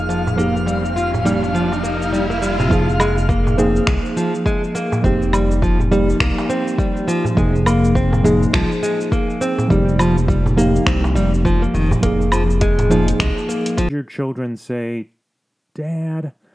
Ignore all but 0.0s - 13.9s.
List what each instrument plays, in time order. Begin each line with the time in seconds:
Already playing: analog synth bass F1, synth keys F3 A#3 D#4 G#4, synth texture F5, riser
0.09 nylon-string guitar F3, darbuka ka, shaker
0.27 darbuka dum, shaker
0.36 analog synth bass F1, synth keys F3 A#3 D#4, nylon-string guitar A#3, shaker
0.40 synth keys G4
0.57 shaker
0.66 nylon-string guitar G3, darbuka ka, shaker
0.84 darbuka ka, darbuka tek, shaker
0.96 nylon-string guitar F4, shaker
1.14 darbuka dum, shaker
1.24 synth keys F3 A#3 D#4 G4, nylon-string guitar G3, darbuka dum, shaker
1.43 darbuka tek, shaker
1.54 nylon-string guitar F3, shaker
1.72 darbuka tek, shaker
1.83 nylon-string guitar A#3, shaker
2.02 shaker
2.12 nylon-string guitar G3, shaker
2.30 nylon-string guitar A#3, darbuka ka, shaker
2.42 nylon-string guitar G3, darbuka ka, shaker
2.59 nylon-string guitar C3, darbuka dum, shaker
2.69 analog synth bass F1, synth keys F3 A#3 D#4 G#4, nylon-string guitar F3, kick, shaker
2.89 shaker
3.00 nylon-string guitar G#3, darbuka ka, low woodblock, shaker
3.18 shaker
3.29 nylon-string guitar A#3, kick, shaker
3.47 darbuka dum, shaker
3.57 synth keys F3 A#3 D#4 G#4, nylon-string guitar C4, darbuka dum, shaker
3.76 shaker
3.87 analog synth bass C2, nylon-string guitar G#3, finger snap, kick, shaker
4.05 shaker
4.17 nylon-string guitar F3, shaker
4.35 shaker
4.46 nylon-string guitar G#3, kick, shaker
4.64 shaker
4.75 nylon-string guitar A#3, darbuka ka, shaker
4.92 darbuka dum, shaker
5.02 analog synth bass F1, synth keys F3 A#3 D#4, nylon-string guitar C4, kick, shaker
5.06 synth keys G4
5.22 shaker
5.33 nylon-string guitar G3, darbuka ka, low woodblock, shaker
5.51 darbuka tek, shaker
5.62 nylon-string guitar F3, kick, shaker
5.80 darbuka dum, shaker
5.91 synth keys F3 A#3 D#4 G4, nylon-string guitar G3, shaker
6.10 shaker
6.20 analog synth bass C2, nylon-string guitar A#3, finger snap, kick, shaker
6.38 darbuka tek, shaker
6.50 nylon-string guitar C4, shaker
6.68 shaker
6.79 nylon-string guitar G3, kick, shaker
6.97 darbuka ka, shaker
7.08 nylon-string guitar F3, darbuka ka, shaker
7.25 darbuka dum, shaker
7.35 analog synth bass F1, synth keys F3 A#3 D#4, nylon-string guitar G#3, kick, shaker
7.39 synth keys G#4
7.55 shaker
7.66 nylon-string guitar A#3, darbuka ka, low woodblock, shaker
7.84 shaker
7.95 nylon-string guitar C4, kick, shaker
8.12 darbuka dum, shaker
8.23 synth keys F3 A#3 D#4 G#4, nylon-string guitar G#3, darbuka dum, shaker
8.43 shaker
8.53 analog synth bass C2, nylon-string guitar F3, finger snap, kick, shaker
8.72 shaker
8.83 nylon-string guitar G#3, shaker
9.01 shaker
9.12 nylon-string guitar A#3, kick, shaker
9.30 shaker
9.41 nylon-string guitar C4, darbuka ka, shaker
9.58 darbuka dum, shaker
9.68 analog synth bass F1, synth keys F3 A#3 D#4, nylon-string guitar G3, kick, shaker
9.72 synth keys G4
9.89 shaker
9.99 nylon-string guitar F3, darbuka ka, low woodblock, shaker
10.16 darbuka ka, darbuka tek, shaker
10.28 nylon-string guitar G3, kick, shaker
10.46 darbuka dum, shaker
10.56 synth keys F3 A#3 D#4 G4, nylon-string guitar A#3, shaker
10.76 shaker
10.87 analog synth bass C2, nylon-string guitar C4, finger snap, kick, shaker
11.04 darbuka tek, shaker
11.15 analog synth bass F1, nylon-string guitar G3, shaker
11.34 shaker
11.45 nylon-string guitar F3, kick, shaker
11.62 nylon-string guitar A#3, darbuka ka, shaker
11.74 analog synth bass F1, nylon-string guitar D#3, darbuka ka, shaker
11.91 darbuka dum, shaker
12.01 analog synth bass F1, synth keys F3 A#3 D#4, nylon-string guitar A#3, kick, closed hi-hat, shaker
12.05 synth keys G#4
12.21 shaker
12.32 nylon-string guitar F3, darbuka ka, low woodblock, shaker
12.50 shaker
12.61 nylon-string guitar G#3, kick, closed hi-hat, shaker
12.79 closed hi-hat, darbuka dum, shaker
12.89 synth keys F3 A#3 D#4 G#4, nylon-string guitar F3, darbuka dum, shaker
13.08 closed hi-hat, shaker
13.20 analog synth bass C2, nylon-string guitar G#3, finger snap, kick, closed hi-hat, shaker
13.38 shaker
13.49 nylon-string guitar A#3, shaker
13.66 closed hi-hat, shaker
13.78 nylon-string guitar F3, kick, closed hi-hat, shaker